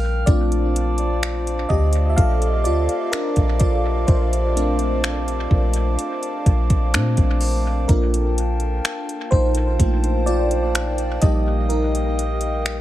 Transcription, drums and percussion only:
0.27 kick loud
0.27 closed hi-hat medium
0.52 closed hi-hat soft
0.76 closed hi-hat medium
0.98 closed hi-hat soft
1.23 finger snap loud
1.23 closed hi-hat medium
1.47 closed hi-hat soft
1.70 kick medium
1.93 closed hi-hat medium
2.18 kick medium
2.18 closed hi-hat medium
2.42 closed hi-hat soft
2.65 closed hi-hat medium
2.89 closed hi-hat soft
3.13 finger snap loud
3.13 closed hi-hat medium
3.36 kick medium
3.36 closed hi-hat soft
3.60 kick medium
3.60 closed hi-hat medium
4.08 kick loud
4.08 closed hi-hat medium
4.33 closed hi-hat medium
4.57 closed hi-hat medium
4.79 closed hi-hat soft
5.04 finger snap loud
5.04 closed hi-hat medium
5.28 closed hi-hat soft
5.51 kick medium
5.73 closed hi-hat medium
5.99 closed hi-hat medium
6.23 closed hi-hat soft
6.46 kick medium
6.46 closed hi-hat soft
6.70 kick medium
6.70 closed hi-hat medium
6.94 finger snap loud
6.94 closed hi-hat medium
7.17 kick medium
7.17 closed hi-hat soft
7.41 open hi-hat medium
7.89 kick loud
7.89 closed hi-hat medium
8.14 closed hi-hat medium
8.38 closed hi-hat medium
8.60 closed hi-hat soft
8.85 finger snap loud
8.85 closed hi-hat medium
9.09 closed hi-hat soft
9.32 kick medium
9.55 closed hi-hat medium
9.79 kick medium
9.79 closed hi-hat medium
10.04 closed hi-hat soft
10.27 closed hi-hat soft
10.51 closed hi-hat medium
10.75 finger snap loud
10.75 closed hi-hat medium
10.98 closed hi-hat soft
11.22 kick loud
11.22 closed hi-hat medium
11.70 closed hi-hat medium
11.95 closed hi-hat soft
12.19 closed hi-hat medium
12.41 closed hi-hat soft
12.66 finger snap loud
12.66 closed hi-hat medium

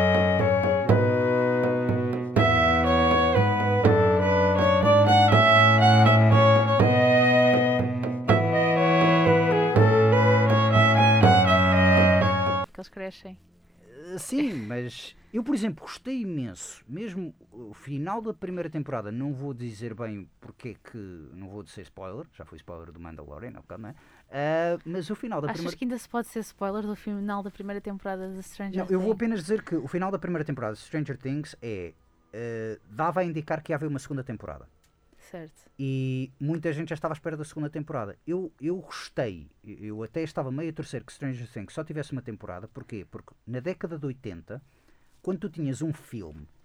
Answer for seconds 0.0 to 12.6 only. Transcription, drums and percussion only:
0.15 frame drum medium
0.39 frame drum medium
0.63 frame drum soft
0.89 frame drum medium
1.64 frame drum soft
1.89 frame drum soft
2.13 frame drum soft
2.36 frame drum medium
3.11 frame drum medium
3.36 frame drum medium
3.60 frame drum soft
3.85 frame drum medium
4.59 frame drum medium
4.83 frame drum medium
5.07 frame drum soft
5.32 frame drum medium
6.06 frame drum medium
6.32 frame drum medium
6.56 frame drum soft
6.80 frame drum medium
7.54 frame drum medium
7.79 frame drum medium
8.03 frame drum soft
8.29 frame drum medium
9.01 frame drum medium
9.26 frame drum soft
9.51 frame drum soft
9.76 frame drum medium
10.50 frame drum medium
10.75 frame drum medium
10.99 frame drum medium
11.23 frame drum medium
11.97 frame drum medium
12.21 frame drum soft
12.47 frame drum soft

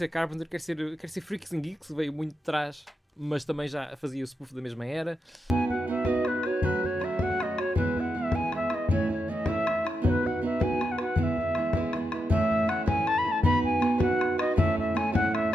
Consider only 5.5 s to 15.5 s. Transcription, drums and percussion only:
5.69 bodhran soft
6.05 bodhran medium
6.16 bodhran soft
6.25 bodhran medium
6.43 bodhran soft
6.62 bodhran medium
6.84 bodhran soft
7.01 bodhran soft
7.19 bodhran medium
7.30 bodhran soft
7.40 bodhran medium
7.58 bodhran medium
7.76 bodhran medium
7.96 bodhran soft
8.32 bodhran medium
8.42 bodhran soft
8.52 bodhran medium
8.70 bodhran medium
8.89 bodhran medium
9.09 bodhran soft
9.46 bodhran medium
9.67 bodhran medium
9.87 bodhran medium
10.05 bodhran medium
10.26 bodhran soft
10.61 bodhran medium
10.72 bodhran soft
10.81 bodhran medium
10.98 bodhran medium
11.16 bodhran medium
11.38 bodhran soft
11.55 bodhran medium
11.73 bodhran medium
11.83 bodhran soft
11.93 bodhran medium
12.12 bodhran medium
12.30 bodhran medium
12.51 bodhran soft
12.69 bodhran medium
12.88 bodhran medium
13.07 bodhran medium
13.43 bodhran medium
13.63 bodhran soft
13.82 bodhran medium
14.00 bodhran medium
14.21 bodhran medium
14.39 bodhran medium
14.58 bodhran medium
14.78 bodhran soft
14.97 bodhran medium
15.15 bodhran medium
15.35 bodhran medium

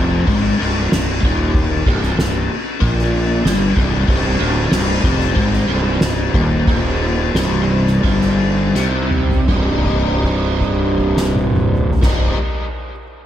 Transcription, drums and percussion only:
0.28 kick loud
0.28 ride loud
0.60 ride medium
0.92 snare loud
0.92 ride loud
1.23 kick loud
1.23 ride medium
1.55 kick loud
1.55 ride medium
1.86 kick loud
1.86 ride medium
2.03 snare soft
2.19 snare loud
2.19 ride loud
2.50 ride medium
2.82 kick loud
2.82 ride loud
2.99 snare soft
3.14 ride medium
3.45 snare loud
3.45 ride medium
3.77 kick loud
3.77 ride medium
4.08 kick loud
4.08 ride loud
4.40 ride medium
4.71 snare loud
4.71 ride loud
5.04 kick loud
5.04 snare soft
5.04 ride medium
5.20 snare soft
5.36 kick loud
5.36 ride loud
5.53 snare soft
5.69 ride medium
6.01 snare loud
6.01 ride loud
6.34 kick loud
6.34 ride medium
6.68 kick loud
6.68 ride loud
7.01 ride medium
7.35 snare loud
7.35 ride loud
7.69 ride medium
7.87 snare soft
8.03 kick loud
8.03 ride medium
8.21 snare soft
8.39 ride medium
8.75 snare medium
9.11 mid tom medium
9.29 floor tom loud
9.48 kick loud
9.48 crash medium
9.85 kick medium
9.85 crash soft
10.05 crash soft
10.23 kick medium
10.23 crash soft
10.43 crash soft
10.61 kick medium
10.61 crash medium
10.79 crash medium
10.98 kick medium
10.98 crash medium
11.17 snare medium
11.36 high tom loud
11.54 mid tom medium
11.73 mid tom loud
11.91 floor tom loud
12.02 kick loud
12.02 snare loud
12.02 crash loud

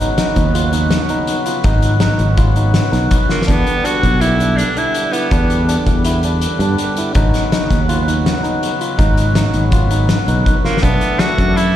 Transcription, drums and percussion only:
0.18 snare loud
0.18 closed hi-hat medium
0.36 kick medium
0.36 closed hi-hat medium
0.55 closed hi-hat medium
0.73 closed hi-hat medium
0.91 snare loud
0.91 closed hi-hat medium
1.09 closed hi-hat soft
1.27 closed hi-hat medium
1.46 closed hi-hat medium
1.64 kick loud
1.64 closed hi-hat medium
1.82 closed hi-hat medium
2.00 snare loud
2.00 closed hi-hat medium
2.19 closed hi-hat soft
2.37 kick medium
2.37 closed hi-hat medium
2.56 closed hi-hat soft
2.74 snare loud
2.74 closed hi-hat medium
2.93 snare soft
2.93 closed hi-hat soft
3.11 kick medium
3.11 closed hi-hat medium
3.29 snare medium
3.42 snare medium
3.48 kick medium
3.48 closed hi-hat medium
3.67 closed hi-hat medium
3.85 closed hi-hat medium
4.03 kick medium
4.03 closed hi-hat soft
4.21 closed hi-hat medium
4.40 closed hi-hat medium
4.58 closed hi-hat medium
4.76 closed hi-hat soft
4.94 closed hi-hat medium
5.13 closed hi-hat medium
5.31 kick medium
5.31 closed hi-hat medium
5.50 closed hi-hat soft
5.69 closed hi-hat medium
5.86 kick medium
5.86 closed hi-hat medium
6.05 closed hi-hat medium
6.23 closed hi-hat medium
6.41 closed hi-hat medium
6.60 closed hi-hat soft
6.78 closed hi-hat medium
6.97 closed hi-hat medium
7.15 kick medium
7.15 closed hi-hat medium
7.34 snare soft
7.34 closed hi-hat medium
7.52 snare medium
7.52 closed hi-hat medium
7.70 kick medium
7.70 snare soft
7.70 closed hi-hat soft
7.89 closed hi-hat medium
8.08 closed hi-hat medium
8.26 snare loud
8.26 closed hi-hat medium
8.44 closed hi-hat soft
8.63 closed hi-hat medium
8.81 closed hi-hat medium
8.99 kick medium
8.99 closed hi-hat medium
9.17 closed hi-hat medium
9.35 snare medium
9.35 closed hi-hat medium
9.54 closed hi-hat soft
9.72 kick medium
9.72 closed hi-hat medium
9.91 closed hi-hat medium
10.09 snare loud
10.09 closed hi-hat medium
10.28 closed hi-hat medium
10.46 kick medium
10.46 closed hi-hat medium
10.65 snare soft
10.77 snare medium
10.83 kick medium
10.83 closed hi-hat medium
11.01 closed hi-hat medium
11.19 snare medium
11.19 closed hi-hat medium
11.38 kick medium
11.38 closed hi-hat medium
11.57 closed hi-hat medium

